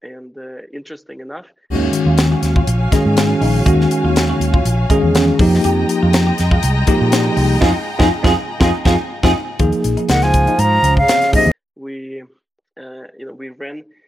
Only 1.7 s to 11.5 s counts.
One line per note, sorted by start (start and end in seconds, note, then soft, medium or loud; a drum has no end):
1.70 1.87 D#2 medium
1.70 2.62 D#3 medium
1.70 2.62 G#3 medium
1.70 2.62 C#4 medium
1.70 1.89 F#4 medium
1.70 2.62 F#4 medium
1.70 5.37 F#4 medium
1.70 5.37 C#5 medium
1.70 5.37 F5 medium
1.70 5.37 G#5 medium
1.93 closed hi-hat medium
2.06 2.33 D#2 medium
2.06 2.27 F4 medium
2.18 snare loud
2.18 closed hi-hat medium
2.32 2.52 F#4 medium
2.43 2.61 D#2 medium
2.43 snare soft
2.43 closed hi-hat medium
2.56 2.77 F4 medium
2.56 kick medium
2.67 2.86 A#1 medium
2.67 closed hi-hat medium
2.92 3.62 D#3 medium
2.92 3.62 G#3 medium
2.92 3.62 C#4 medium
2.92 3.13 D#4 medium
2.92 3.62 G#4 medium
2.92 kick medium
2.92 snare soft
2.92 closed hi-hat medium
3.06 3.33 G#2 medium
3.17 3.37 C#4 medium
3.17 snare loud
3.17 closed hi-hat medium
3.41 3.60 A#1 medium
3.41 3.62 D#4 medium
3.41 open hi-hat medium
3.66 3.85 D#2 medium
3.66 4.59 D#3 medium
3.66 4.59 G#3 medium
3.66 4.59 C#4 medium
3.66 3.87 F#4 medium
3.66 4.59 F#4 medium
3.66 kick loud
3.66 closed hi-hat medium
3.81 snare soft
3.91 closed hi-hat medium
4.04 4.31 D#2 medium
4.04 4.25 F4 medium
4.16 snare loud
4.16 closed hi-hat medium
4.29 4.50 F#4 medium
4.40 4.59 D#2 medium
4.40 closed hi-hat medium
4.54 4.74 F4 medium
4.54 kick medium
4.65 4.84 A#1 medium
4.65 closed hi-hat medium
4.90 5.40 D#3 medium
4.90 5.40 G#3 medium
4.90 5.40 C#4 medium
4.90 5.10 D#4 medium
4.90 5.40 G#4 medium
4.90 kick medium
4.90 closed hi-hat medium
5.03 5.30 E2 medium
5.15 5.35 C#4 medium
5.15 snare loud
5.15 closed hi-hat medium
5.39 5.58 F2 medium
5.39 6.32 F3 medium
5.39 9.56 G#3 medium
5.39 6.33 A#3 medium
5.39 5.60 D#4 medium
5.39 6.33 D#4 medium
5.39 6.33 G4 medium
5.39 9.56 D#5 medium
5.39 9.56 G5 medium
5.39 9.56 A#5 medium
5.39 kick loud
5.39 open hi-hat medium
5.54 snare soft
5.64 5.83 F2 medium
5.64 5.85 G4 medium
5.64 closed hi-hat medium
5.89 closed hi-hat medium
6.03 6.30 F2 medium
6.03 6.23 F4 medium
6.13 snare loud
6.13 closed hi-hat medium
6.27 6.47 G4 medium
6.38 6.58 F2 medium
6.38 snare soft
6.38 closed hi-hat medium
6.51 6.72 F4 medium
6.51 kick medium
6.63 6.82 C2 medium
6.63 closed hi-hat medium
6.87 7.57 F3 medium
6.87 7.57 A#3 medium
6.87 7.57 D#4 medium
6.87 7.09 D#4 medium
6.87 7.58 G4 medium
6.87 kick medium
6.87 closed hi-hat medium
7.01 7.28 A#2 medium
7.12 7.33 D4 medium
7.12 snare loud
7.12 closed hi-hat medium
7.37 7.56 C2 medium
7.37 7.57 D#4 medium
7.37 open hi-hat medium
7.61 7.72 F2 medium
7.61 7.70 C4 medium
7.61 7.70 D#4 medium
7.61 7.70 D#4 loud
7.61 7.70 F4 medium
7.61 7.70 G#4 medium
7.61 kick medium
7.61 snare medium
7.99 8.08 F2 medium
7.99 8.07 C4 medium
7.99 8.07 D#4 loud
7.99 8.07 D#4 medium
7.99 8.07 F4 medium
7.99 8.07 G#4 medium
7.99 kick medium
7.99 snare medium
8.23 8.33 F2 medium
8.23 8.31 C4 medium
8.23 8.31 D#4 medium
8.23 8.32 D#4 medium
8.23 8.32 F4 medium
8.23 8.32 G#4 medium
8.23 kick medium
8.23 snare medium
8.60 8.71 F2 medium
8.60 8.69 C4 medium
8.60 8.69 D#4 medium
8.60 8.70 D#4 medium
8.60 8.69 F4 medium
8.60 8.70 F4 medium
8.60 8.70 G#4 medium
8.60 kick medium
8.60 snare loud
8.85 8.95 F2 medium
8.85 8.95 C4 medium
8.85 8.94 D#4 medium
8.85 8.94 F4 medium
8.85 8.95 F4 medium
8.85 8.94 G#4 medium
8.85 kick medium
8.85 snare medium
9.23 9.32 F2 medium
9.23 9.31 C4 medium
9.23 9.31 D#4 medium
9.23 9.31 F4 medium
9.23 9.31 G#4 medium
9.23 kick medium
9.23 snare medium
9.59 9.70 D#2 medium
9.59 10.53 F3 medium
9.59 10.53 A#3 medium
9.59 10.53 D#4 medium
9.59 9.80 F4 medium
9.59 10.53 G#4 medium
9.59 kick medium
9.59 closed hi-hat medium
9.72 closed hi-hat soft
9.84 9.95 A#1 medium
9.84 closed hi-hat medium
9.97 10.18 D#4 medium
9.97 closed hi-hat soft
10.09 10.46 C#2 medium
10.09 10.26 D#3 medium
10.09 10.25 F#5 medium
10.09 snare medium
10.09 closed hi-hat medium
10.22 10.62 F3 medium
10.22 10.43 F4 medium
10.22 10.61 G#5 medium
10.22 snare soft
10.22 closed hi-hat soft
10.34 kick medium
10.34 closed hi-hat medium
10.47 10.68 D#4 medium
10.47 closed hi-hat soft
10.58 10.77 G#2 medium
10.58 10.97 A#5 medium
10.58 closed hi-hat medium
10.62 10.99 F3 medium
10.83 11.02 C#2 medium
10.83 11.05 C#4 medium
10.83 closed hi-hat medium
10.97 11.33 C#3 medium
10.97 11.31 F5 medium
10.97 kick medium
11.08 11.30 C4 medium
11.08 snare loud
11.08 closed hi-hat medium
11.22 snare soft
11.22 closed hi-hat soft
11.32 11.52 C3 medium
11.32 11.52 F3 medium
11.32 11.52 A#3 medium
11.32 11.52 C#4 medium
11.32 11.52 D#4 medium
11.32 11.52 G#4 medium
11.32 11.52 D#5 medium
11.32 kick medium
11.32 open hi-hat medium
11.46 11.52 D#2 medium
11.46 closed hi-hat soft